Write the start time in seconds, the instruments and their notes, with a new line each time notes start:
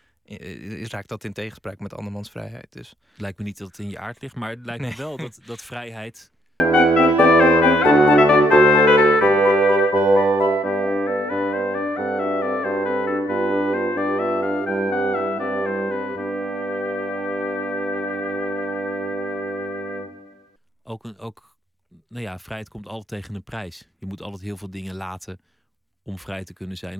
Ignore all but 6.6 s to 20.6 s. Already playing: bassoon E2, clarinet E4
6.74 french horn C4, oboe F#5, flute G5
6.96 french horn C4, oboe E5, flute G5
7.18 bassoon E2, french horn C4, oboe D5, flute G5
7.40 french horn C4, oboe C5, flute G5
7.61 french horn C4, oboe B4, flute G5
7.83 bassoon D2, french horn D4, clarinet F#4, oboe F#5, flute A5
8.07 french horn D4, flute A5
8.18 oboe E5
8.29 french horn D4, oboe D5, flute A5
8.51 bassoon D2, french horn F#4, clarinet A4, oboe C5, flute A5
8.74 french horn F#4, flute A5
8.87 oboe B4
8.97 french horn F#4, oboe A4, flute A5
9.20 bassoon G2, oboe G4, french horn G4, clarinet B4, flute B5
9.45 french horn G4, flute B5
9.69 french horn G4, flute B5
9.92 bassoon G2, french horn G4, clarinet B4, flute B5
10.16 french horn G4, clarinet D5, flute B5
10.40 french horn G4, clarinet E5, flute B5
10.63 bassoon G2, french horn B3, oboe G4, clarinet B4
10.86 french horn D4, clarinet D5
11.07 french horn B3, oboe A4, clarinet B4
11.30 bassoon G2, french horn D4, oboe B4, clarinet D5
11.53 french horn B3, clarinet B4, oboe C5
11.74 french horn D4, oboe D5, clarinet D5
11.97 bassoon G2, french horn C4, clarinet A4, oboe F#5
12.19 french horn D4, clarinet F#4, oboe E5
12.42 french horn C4, clarinet A4, oboe D5
12.63 bassoon G2, french horn D4, clarinet F#4, oboe C5
12.85 french horn C4, clarinet A4, oboe B4
13.07 french horn D4, clarinet F#4, oboe A4
13.29 bassoon G2, french horn B3, clarinet F4, oboe B4
13.51 french horn D4, clarinet G4
13.73 french horn B3, clarinet F4, oboe C5
13.96 bassoon G2, french horn D4, clarinet G4, oboe D5
14.19 french horn B3, clarinet F4, oboe E5
14.42 french horn D4, clarinet G4, oboe F5
14.65 bassoon G2, french horn G3, clarinet E4, oboe G5
14.90 french horn C4, clarinet G4, oboe F#5
15.14 french horn G3, clarinet E4, oboe E5
15.39 bassoon G2, french horn C4, clarinet G4, oboe D5
15.64 french horn G3, clarinet E4, oboe C5
15.90 french horn C4, clarinet G4, oboe B4
16.16 bassoon G2, french horn B3, clarinet D4, oboe G4